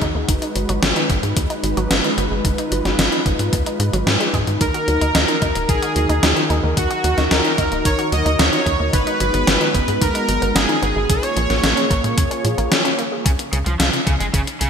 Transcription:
Already playing: D#3 D#4 F#4 G#4
0.01 D#2 D#4, kick, closed hi-hat
0.15 D#2 A#3
0.28 G#1 D#3 G#3 D#4 B4, kick, closed hi-hat
0.42 D#4, closed hi-hat
0.55 G#1 F#3, closed hi-hat
0.69 G#1 F#3, closed hi-hat
0.82 G#1 B3, snare, closed hi-hat
0.96 D#3, closed hi-hat
1.09 G#1 B3, kick, closed hi-hat
1.23 G#2 G#3, closed hi-hat
1.37 D#2 D#3, kick, closed hi-hat
1.50 D#4, closed hi-hat
1.63 G#1 F#3, closed hi-hat
1.77 G#1 F#3, closed hi-hat
1.91 G#1 B3, snare, closed hi-hat
2.04 D#3, closed hi-hat
2.18 G#1 B3, closed hi-hat
2.31 G#1 G#3
2.45 G#1 D#3 F4, kick, closed hi-hat
2.58 D#4, closed hi-hat
2.71 G#1 F#3, closed hi-hat
2.85 G#1 F#3, snare, closed hi-hat
2.98 G#1 B3, snare, closed hi-hat
3.12 D#3, closed hi-hat
3.26 G#1 B3, kick, closed hi-hat
3.39 G#2 G#3, closed hi-hat
3.53 D#2 D#3, kick, closed hi-hat
3.66 D#4, closed hi-hat
3.80 G#2 G#3, closed hi-hat
3.93 G#1 F#3, closed hi-hat
4.07 G#2 D#4, snare, closed hi-hat
4.20 G#3, closed hi-hat
4.34 G#2 G#3, kick, closed hi-hat
4.47 G#2 D#3, closed hi-hat
4.61 D#2 D#3 D#4 F#4 A#4, kick, closed hi-hat
4.74 F#4, closed hi-hat
4.88 D#2 F#3, closed hi-hat
5.01 D#2 D#4, closed hi-hat
5.15 D#2 D#4, snare, closed hi-hat
5.28 D#3, closed hi-hat
5.42 D#2 D#4, kick, closed hi-hat
5.55 D#1 A#3, closed hi-hat
5.69 A#1 D#3 G#4, kick, closed hi-hat
5.82 F#4, closed hi-hat
5.96 D#2 F#3, closed hi-hat
6.09 D#2 D#4, closed hi-hat
6.23 D#2 D#4, snare, closed hi-hat
6.36 D#3, closed hi-hat
6.50 D#2 D#4, closed hi-hat
6.63 D#2 A#3
6.77 D#2 D#3 F#4, kick, closed hi-hat
6.91 F#4, closed hi-hat
7.04 D#2 F#3, closed hi-hat
7.18 D#2 D#4, snare, closed hi-hat
7.31 D#2 D#4 A#4, snare, closed hi-hat
7.45 D#3, closed hi-hat
7.58 D#2 D#4, kick, closed hi-hat
7.72 D#1 A#3, closed hi-hat
7.85 A#1 D#3 C#5, kick, closed hi-hat
7.99 F#4, closed hi-hat
8.12 D#2 F#3 D#5, closed hi-hat
8.26 D#2 D#4, closed hi-hat
8.39 D#2 D#4 C#5, snare, closed hi-hat
8.53 D#3, closed hi-hat
8.66 D#2 D#4, kick, closed hi-hat
8.80 D#2 A#3
8.93 G#1 D#3 G#3 B3 B4, kick, closed hi-hat
9.07 D#4, closed hi-hat
9.20 G#1 F#3, closed hi-hat
9.34 G#1 B3, closed hi-hat
9.47 G#1 B3, snare, closed hi-hat
9.61 D#3, closed hi-hat
9.74 G#1 B3, kick, closed hi-hat
9.88 G#2 G#3, closed hi-hat
10.01 D#2 D#3 A#4, kick, closed hi-hat
10.15 D#4, closed hi-hat
10.28 G#1 F#3, closed hi-hat
10.42 G#1 B3, closed hi-hat
10.55 G#1 B3 G#4, snare, closed hi-hat
10.69 D#3, closed hi-hat
10.82 G#1 B3, closed hi-hat
10.96 G#1 G#3
11.09 A#1 C#3 A#3 F4 G#4 C#5, kick, closed hi-hat
11.23 C#4, closed hi-hat
11.37 A#1 F3, closed hi-hat
11.50 A#1 A#3, snare, closed hi-hat
11.63 A#1 A#3, snare, closed hi-hat
11.77 C#3, closed hi-hat
11.90 A#1 A#3, kick, closed hi-hat
12.04 A#2 G#3, closed hi-hat
12.17 F2 C#3, kick, closed hi-hat
12.31 C#4, closed hi-hat
12.45 A#2 F3, closed hi-hat
12.58 A#1 A#3, closed hi-hat
12.71 A#3, snare, closed hi-hat
12.85 C#3, closed hi-hat
12.99 A#3, closed hi-hat
13.12 G#3
13.25 C#2 C#3 C#4 D#4 F4, kick, closed hi-hat
13.39 C#4, closed hi-hat
13.53 C#2 C#3 D#3, closed hi-hat
13.66 C#2 F3 G#3, closed hi-hat
13.79 C#2 F3 G#3, snare, closed hi-hat
13.93 C#3, closed hi-hat
14.07 C#2 C#3 G#3, kick, closed hi-hat
14.20 G#1 F3 G#3, closed hi-hat
14.34 G#1 C#3, kick, closed hi-hat
14.47 C#4, closed hi-hat
14.61 C#2 C#3 D#3, closed hi-hat

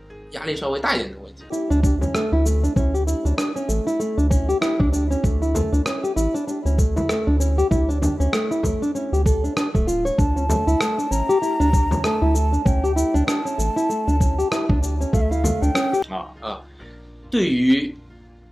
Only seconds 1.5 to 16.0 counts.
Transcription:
1.52 E4, cabasa
1.70 D2 D4, cabasa
1.83 D4, kick, cabasa
2.01 C#4, frame drum, cabasa
2.14 A3, cross-stick, cabasa
2.32 D2 E4
2.46 A3, cabasa
2.64 D4, cabasa
2.76 D2 C#4, kick, cabasa
2.94 G4, cabasa
3.07 E4, cabasa
3.25 D2 D4, cabasa
3.38 D4, cross-stick, cabasa
3.56 C#4, cabasa
3.69 A1 A3, cabasa
3.87 E4, cabasa
4.00 A3, cabasa
4.18 D2 D4, cabasa
4.31 C#4, kick, cabasa
4.49 G4, cabasa
4.61 E4, cross-stick, cabasa
4.80 D2 D4, kick
4.93 D4, cabasa
5.11 C#4, cabasa
5.24 D2 A3, kick, cabasa
5.42 E4, cabasa
5.55 A3, frame drum, cabasa
5.73 D2 D4, cabasa
5.86 C#4, cross-stick, cabasa
6.04 G4, cabasa
6.16 A1 E4, cabasa
6.34 D4, cabasa
6.47 D4, cabasa
6.65 D2 C#4, cabasa
6.78 A3, kick, cabasa
6.96 E4, frame drum, cabasa
7.09 A3, cross-stick, cabasa
7.27 D2 D4
7.40 C#4, cabasa
7.58 G4, cabasa
7.71 D2 E4, kick, cabasa
7.89 D4, cabasa
8.02 D4, frame drum, cabasa
8.20 D2 C#4, cabasa
8.33 A3, cross-stick, cabasa
8.51 E4, cabasa
8.63 A1 A3, kick, frame drum, cabasa
8.82 D4, cabasa
8.95 C#4, cabasa
9.12 D2 G4, cabasa
9.26 A4, kick, cabasa
9.44 D4, cabasa
9.57 D4, cross-stick, cabasa
9.75 D1 A3, kick, cabasa
9.87 F4, cabasa
10.05 C#5, cabasa
10.18 D2 D4 A5, kick, cabasa
10.36 C#4, cabasa
10.49 A3, frame drum, cabasa
10.67 D2 E4, cabasa
10.80 A3, cross-stick, cabasa
10.98 D4, cabasa
11.11 A1 C#4 A#5, cabasa
11.29 G4, cabasa
11.42 E4, cabasa
11.60 D2 D4, cabasa
11.73 D4, kick, cabasa
11.91 C#4, frame drum, cabasa
12.04 A3 A5, cross-stick, cabasa
12.22 D2 E4
12.35 A3, cabasa
12.53 D4, cabasa
12.65 D2 C#4 G5, kick, cabasa
12.84 G4, cabasa
12.96 E4, cabasa
13.14 D2 D4, cabasa
13.27 D4 A5, cross-stick, cabasa
13.45 C#4, cabasa
13.58 A1 A3, cabasa
13.76 E4, cabasa
13.89 A3, cabasa
14.07 D2 D4, cabasa
14.20 C#4, kick, cabasa
14.39 G4, cabasa
14.52 E4, cross-stick, cabasa
14.69 D2 D4, kick
14.82 D4, cabasa
15.01 C#4, cabasa
15.13 D2 A3 F5, kick, cabasa
15.22 E5
15.30 E4 F5, cabasa
15.44 A3, frame drum, cabasa
15.62 D2 D4 G5, cabasa
15.75 C#4, cross-stick, cabasa
15.93 G4, cabasa

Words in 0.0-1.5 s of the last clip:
压力稍微大一点的问题。